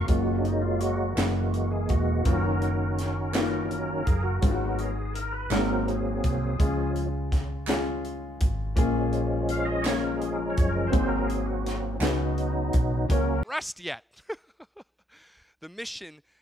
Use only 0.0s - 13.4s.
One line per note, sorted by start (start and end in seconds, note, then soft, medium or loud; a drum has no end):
0.00 0.11 A3 medium
0.00 0.07 A#3 medium
0.00 0.08 C#4 medium
0.00 0.09 F#4 medium
0.00 0.10 F5 medium
0.07 1.13 F#1 medium
0.07 1.13 F#3 soft
0.07 1.13 G#3 soft
0.07 0.77 A#3 medium
0.07 1.13 A#3 medium
0.07 0.77 C#4 medium
0.07 0.78 F4 medium
0.07 0.41 F#4 medium
0.07 0.78 F#4 medium
0.07 kick medium
0.07 closed hi-hat medium
0.39 0.44 D4 soft
0.43 0.63 D#4 medium
0.43 closed hi-hat soft
0.61 0.81 F4 medium
0.80 1.51 F#4 medium
0.80 closed hi-hat medium
1.15 1.86 F#1 medium
1.15 2.21 E3 soft
1.15 2.22 G#3 soft
1.15 1.85 A#3 soft
1.15 2.22 A#3 medium
1.15 1.85 C#4 soft
1.15 1.86 E4 soft
1.15 1.86 F#4 medium
1.15 snare loud
1.15 clap loud
1.15 closed hi-hat medium
1.53 1.72 F#4 medium
1.53 closed hi-hat soft
1.71 1.90 G#4 medium
1.89 2.23 E1 medium
1.89 3.67 F#4 medium
1.89 kick medium
1.89 closed hi-hat medium
2.23 4.03 F#1 medium
2.23 3.68 D#3 medium
2.23 2.94 A#3 medium
2.23 2.94 B3 medium
2.23 3.70 C#4 medium
2.23 2.95 D#4 medium
2.23 2.33 F4 medium
2.23 4.39 A#4 medium
2.23 kick medium
2.23 closed hi-hat medium
2.33 2.98 F#4 medium
2.62 closed hi-hat soft
2.99 snare soft
2.99 closed hi-hat medium
3.32 4.02 A#3 medium
3.32 4.02 B3 medium
3.32 4.03 D#4 medium
3.32 4.03 F4 medium
3.32 snare medium
3.32 clap medium
3.32 closed hi-hat medium
3.69 4.03 D#3 soft
3.69 4.03 F#3 soft
3.69 4.03 C#4 soft
3.69 closed hi-hat soft
4.05 4.40 F#1 medium
4.05 4.14 G#4 medium
4.05 kick medium
4.05 closed hi-hat medium
4.16 4.24 G#4 medium
4.23 4.80 F#4 medium
4.41 5.48 G#1 medium
4.41 5.48 G#2 medium
4.41 4.91 F#3 medium
4.41 5.11 G#3 medium
4.41 5.12 B3 medium
4.41 4.91 B3 medium
4.41 5.12 D#4 medium
4.41 4.50 F4 medium
4.41 4.91 A#4 soft
4.41 kick loud
4.41 closed hi-hat medium
4.51 5.16 F#4 medium
4.79 5.13 G#4 medium
4.79 closed hi-hat soft
5.14 5.34 A#4 medium
5.14 closed hi-hat medium
5.33 5.52 B4 medium
5.50 6.20 G#1 medium
5.50 6.56 G#2 medium
5.50 6.56 F#3 medium
5.50 6.20 G#3 medium
5.50 6.56 A#3 soft
5.50 6.20 C4 medium
5.50 6.56 C4 medium
5.50 6.20 D#4 soft
5.50 6.21 F#4 medium
5.50 5.90 A#4 medium
5.50 snare medium
5.50 clap medium
5.50 closed hi-hat medium
5.88 6.93 G#4 medium
5.88 closed hi-hat soft
6.24 6.57 C2 medium
6.24 kick medium
6.24 closed hi-hat medium
6.59 8.37 C#2 medium
6.59 7.65 C#3 medium
6.59 7.08 F3 medium
6.59 7.08 G#3 soft
6.59 7.29 G#3 medium
6.59 7.08 C#4 medium
6.59 7.29 C#4 medium
6.59 7.29 F4 medium
6.59 7.30 G#4 medium
6.59 kick loud
6.59 closed hi-hat medium
6.96 closed hi-hat soft
7.32 kick medium
7.32 snare soft
7.32 closed hi-hat medium
7.67 8.37 G#3 medium
7.67 8.37 C#4 medium
7.67 8.38 F4 medium
7.67 8.38 G#4 medium
7.67 snare medium
7.67 clap medium
7.67 closed hi-hat medium
8.05 closed hi-hat soft
8.41 8.74 G#1 medium
8.41 kick medium
8.41 closed hi-hat medium
8.76 10.53 A#1 loud
8.76 9.82 A#2 medium
8.76 10.89 F3 medium
8.76 10.89 G#3 soft
8.76 9.45 A#3 medium
8.76 9.45 C#4 medium
8.76 10.90 C#4 medium
8.76 9.46 F4 medium
8.76 9.47 G#4 medium
8.76 kick loud
8.76 closed hi-hat medium
9.13 closed hi-hat soft
9.49 9.67 F5 medium
9.49 closed hi-hat medium
9.65 9.85 D#5 medium
9.82 10.53 A#3 medium
9.82 10.54 C#4 medium
9.82 10.54 F4 soft
9.82 10.03 C#5 loud
9.82 clap medium
9.82 closed hi-hat medium
9.86 10.55 A#4 medium
9.86 snare medium
9.99 10.20 A#4 medium
10.16 10.38 G#4 medium
10.22 closed hi-hat soft
10.33 10.55 A#4 medium
10.50 10.73 C#5 medium
10.58 10.91 F#1 medium
10.58 kick medium
10.58 closed hi-hat medium
10.69 10.89 A#4 medium
10.87 11.96 F#3 medium
10.87 11.96 A#3 medium
10.87 11.61 C4 medium
10.87 11.97 C4 medium
10.87 11.61 D#4 medium
10.87 11.09 C5 medium
10.92 11.98 G#1 loud
10.92 11.97 G#2 medium
10.92 11.62 F#4 medium
10.92 11.62 G#4 medium
10.92 kick medium
10.92 closed hi-hat medium
11.08 11.29 A#4 medium
11.25 11.46 G#4 medium
11.30 closed hi-hat soft
11.46 11.81 F#4 medium
11.66 snare soft
11.66 closed hi-hat medium
11.99 12.70 C#2 medium
11.99 13.06 C#3 medium
11.99 13.05 F#3 medium
11.99 13.05 B3 medium
11.99 12.70 C#4 medium
11.99 12.70 D#4 medium
11.99 13.06 D#4 medium
11.99 12.70 F#4 medium
11.99 12.71 B4 medium
11.99 snare medium
11.99 clap loud
11.99 closed hi-hat medium
12.38 closed hi-hat soft
12.73 13.07 B1 medium
12.73 kick medium
12.73 closed hi-hat medium
13.09 13.43 C#2 loud
13.09 13.43 C#3 medium
13.09 13.43 F#3 medium
13.09 13.43 A#3 medium
13.09 13.43 C#4 medium
13.09 13.43 F#4 medium
13.09 13.43 A#4 medium
13.09 13.43 C#5 medium
13.09 kick medium
13.09 closed hi-hat medium